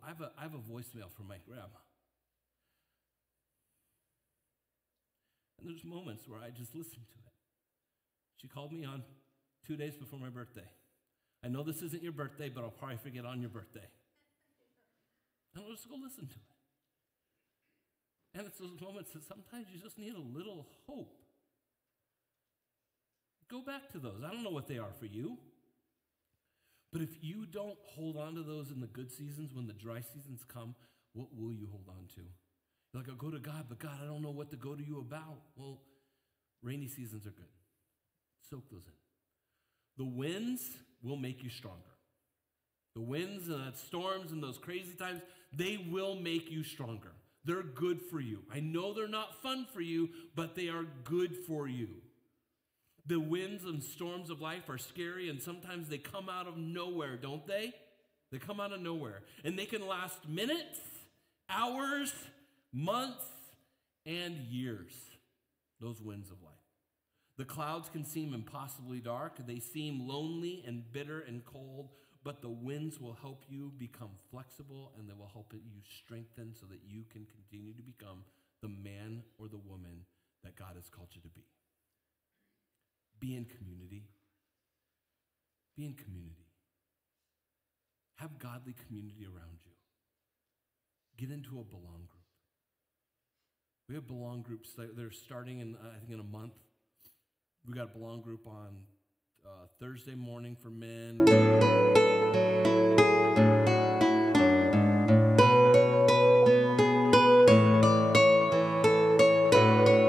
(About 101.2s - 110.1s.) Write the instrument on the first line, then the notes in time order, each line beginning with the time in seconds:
nylon-string guitar
101.27 A2 F#3 A4
101.31 B3 D4
101.61 B4
101.95 A4
102.34 F#3
102.65 E4
102.98 G#4
103.36 A2 D4
103.67 F#4
104.01 E4
104.35 F#2 D4
104.73 G#2
105.08 A2
105.38 B2 B4
105.74 C#5
106.08 B4
106.46 B3
106.79 G#4
107.13 B4
107.48 A2 E3 A3 E4 C#5
107.83 D5
108.15 C#5
108.52 E3
108.84 A4
109.19 C#5
109.52 A2 A3 D4 B4
109.56 F#4
109.86 C#5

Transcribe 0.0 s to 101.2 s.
I have a, I have a voicemail from my grandma. And there's moments where I just listen to it. She called me on two days before my birthday. I know this isn't your birthday, but I'll probably forget on your birthday. And I'll just go listen to it. And it's those moments that sometimes you just need a little hope. Go back to those. I don't know what they are for you. But if you don't hold on to those in the good seasons, when the dry seasons come, what will you hold on to? You're like, I'll go to God, but God, I don't know what to go to you about. Well, rainy seasons are good. Soak those in. The winds will make you stronger. The winds and the storms and those crazy times, they will make you stronger. They're good for you. I know they're not fun for you, but they are good for you. The winds and storms of life are scary, and sometimes they come out of nowhere, don't they? They come out of nowhere. And they can last minutes, hours, months, and years. Those winds of life. The clouds can seem impossibly dark. They seem lonely and bitter and cold, but the winds will help you become flexible and they will help you strengthen so that you can continue to become the man or the woman that God has called you to be. Be in community. Be in community. Have godly community around you. Get into a belong group. We have belong groups that are starting in, I think, in a month. We got a belong group on uh, Thursday morning for men.